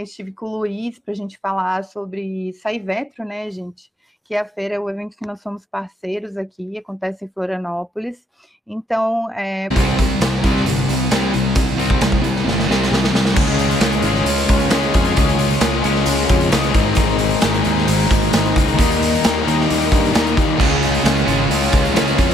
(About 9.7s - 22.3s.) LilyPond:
<<
  \new Staff \with { instrumentName = "String section" } { \time 4/4 \key des \lydian \tempo 4 = 133 << { r1 | r1 | <des'' aes''>1~ | <des'' aes''>2.~ <des'' aes''>8 <c'' aes''>8~ |
<c'' aes''>1 | <bes' g''>1 | <des'' aes''>1 | } \\ { r1 | r1 | f'1~ | f'2.~ f'8 ees'8~ |
ees'1~ | ees'1 | f'1 | } >> }
  \new Staff \with { instrumentName = "Distorted electric guitar" } { \clef bass \time 4/4 \key des \lydian <c g c'>8 <c g>8 <c g>8 <c g c'>8 <c g>8 <c g>8 <c g c'>8 <c g>8 | <c g>8 <c g c'>8 <c g>8 <c g>8 <c g>8 <c g c'>8 <c g>8 <c g>8 | <des aes des' f' aes'>4 <aes des' f' aes'>8 <des' f' aes'>4. <des aes des' f' aes'>8 <des' f' aes'>8 | <des aes des' f' aes'>4 <aes des' f' aes'>8 <des' f' aes'>4. <des aes des' f' aes'>8 <aes, ees aes c' ees'>8 |
<aes, ees aes c' ees'>4 <ees aes c' ees'>8 <aes c' ees'>4. <aes, ees aes c' ees'>8 <aes c' ees'>8 | <ees g bes ees'>4 <ees g bes ees'>8 <g bes ees'>4. <ees g bes ees'>8 <g bes ees'>8 | <des aes des' f'>4 <des aes des' f'>8 <aes des' f'>4. <des aes des' f'>8 <aes des' f'>8 | }
  \new Staff \with { instrumentName = "Distorted electric guitar" } { \clef bass \time 4/4 \key des \lydian r1 | r1 | <des aes des'>4. <des aes des'>4. <des aes des'>4 | <des aes des'>4. <des aes des'>4. <des aes des'>8 <aes, ees aes>8~ |
<aes, ees aes>4 <aes, ees aes>4. <aes, ees aes>4 r8 | <ees bes ees'>4. <ees bes ees'>4. <ees bes ees'>4 | <des aes des'>4. <des aes des'>4. <des aes des'>4 | }
  \new Staff \with { instrumentName = "Distorted electric guitar" } { \clef bass \time 4/4 \key des \lydian <c g c'>8 <c g>8 <c g>8 <c g c'>8 <c g>8 <c g>8 <c g c'>8 <c g>8 | <c g>8 <c g c'>8 <c g>8 <c g>8 <c g>8 <c g c'>8 <c g>8 <c g>8 | r1 | r1 |
r1 | r1 | <des aes des' f'>8 <aes des' f'>8 <des aes des' f'>8 <aes des' f'>4. <des aes des' f'>8 <aes des' f'>8 | }
  \new Staff \with { instrumentName = "Picked electric bass" } { \clef bass \time 4/4 \key des \lydian c,4 c,8 c,8 g,,8 c,8 c,8 c,8 | c,4 c,8 c,8 g,,8 c,8 c,8 c,8 | des,4 des,8 aes,,8 des,8 des,8 des,8 f,8 | des,4 des,8 des,8 des,8 f,8 des,8 aes,,8 |
aes,,4 aes,,8 ees,8 aes,,8 aes,,8 aes,,8 des,8 | ees,4 ees,8 ees,8 ees,8 g,8 ees,8 ees,8 | des,4 des,8 aes,,8 des,8 des,8 des,8 f,8 | }
  \new DrumStaff \with { instrumentName = "Drums" } \drummode { \time 4/4 <hh bd>8 <hh bd>8 <hh sn>8 <hh bd>16 sn16 hh8 hh8 <hh sn>8 hh8 | <hh bd>8 hh16 bd16 <hh sn>16 bd16 hh16 sn16 sn16 sn16 sn16 sn16 sn16 sn16 sn16 sn16 | <cymc bd>8 hh16 hh16 <hh sn>16 hh16 hh16 sn16 hh16 hh16 <hh bd>16 hh16 <hh sn>16 hh16 <hh bd>16 hh16 | <hh bd>16 hh16 hh16 hh16 <hh sn>8 hh16 sn16 hh16 hh16 <hh bd>16 hh16 <hh sn>16 hh16 <hh bd>8 |
<hh bd>8 hh16 hh16 <hh sn>16 hh16 hh16 sn16 hh16 hh16 <hh bd>16 hh16 <hh sn>16 hh16 <hh bd>16 hh16 | <hh bd>16 hh16 hh16 hh16 <hh sn>8 hh16 sn16 hh16 hh16 <hh bd>16 hh16 <hh sn>16 hh16 <hh bd>8 | <cymc bd>8 hh16 hh16 <hh sn>16 hh16 hh8 hh16 hh16 <hh bd>16 hh16 <hh sn>16 hh16 <hh bd>16 hh16 | }
>>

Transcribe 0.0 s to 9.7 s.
estive com o Luiz para a gente falar sobre Saivetro, né, gente? Que é a feira, é o evento que nós somos parceiros aqui, acontece em Florianópolis. Então, é,